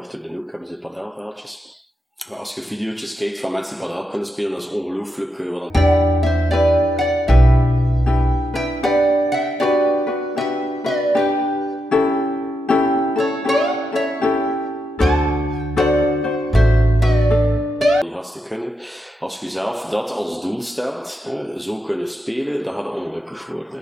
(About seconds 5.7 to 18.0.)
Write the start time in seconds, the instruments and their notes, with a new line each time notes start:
5.74 upright bass E2, ukulele D4 E4 G4 B4, resonator guitar played with a steel bar D5 G5
5.87 resonator guitar played with a steel bar F#5
6.23 ukulele D4 E4, resonator guitar played with a steel bar C5 E5
6.51 ukulele D4 E4 G4 B4, resonator guitar played with a steel bar B4 D5
6.99 resonator guitar played with a steel bar D5 F#5
7.28 upright bass B1, ukulele D4 E4 G4 B4, resonator guitar played with a steel bar B4 E5
8.06 ukulele D4 E4 G4 B4
8.54 ukulele D4 E4 B4, resonator guitar played with a steel bar E5 G5
8.83 ukulele D4 G4 B4, resonator guitar played with a steel bar D5 F#5
9.32 resonator guitar played with a steel bar E5 G5
9.60 ukulele D4 F#4 G4 B4, resonator guitar played with a steel bar B4 D5
10.07 ukulele D4 F#4 B4
10.36 ukulele D4 F#4 G4 B4, resonator guitar played with a steel bar E5
10.41 resonator guitar played with a steel bar B4
10.84 ukulele D4 F#4 B4, resonator guitar played with a steel bar B4 D5
11.15 ukulele D4 G4 B4, resonator guitar played with a steel bar B4
11.19 resonator guitar played with a steel bar G4
11.91 ukulele C#4 E4 G4 A4
12.69 ukulele C#4 E4 G4 A4
13.16 ukulele C#4 E4 A4, resonator guitar played with a steel bar A4
13.20 resonator guitar played with a steel bar C#5
13.45 ukulele C#4 E4 G4 A4
13.49 resonator guitar played with a steel bar C#5 F#5
13.92 ukulele C#4 E4 A4, resonator guitar played with a steel bar C#5 E5
14.21 ukulele C#4 E4 G4 A4
14.99 upright bass D2, ukulele D4 F#4 A4 C5, resonator guitar played with a steel bar F#5 A5
15.58 resonator guitar played with a steel bar G5
15.77 ukulele D4 F#4 A4 C5, resonator guitar played with a steel bar D5 F#5
16.24 ukulele D4 F#4 C5
16.53 upright bass A1, ukulele D4 F#4 A4 C5, resonator guitar played with a steel bar C5 E5
17.02 ukulele D4 F#4, resonator guitar played with a steel bar B4 D5
17.30 ukulele D4 A4
17.81 resonator guitar played with a steel bar D5 G5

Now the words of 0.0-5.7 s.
Achter de hoek hebben ze padelveldjes. Als je video's kijkt van mensen die padel kunnen spelen, dat is ongelooflijk uh, wat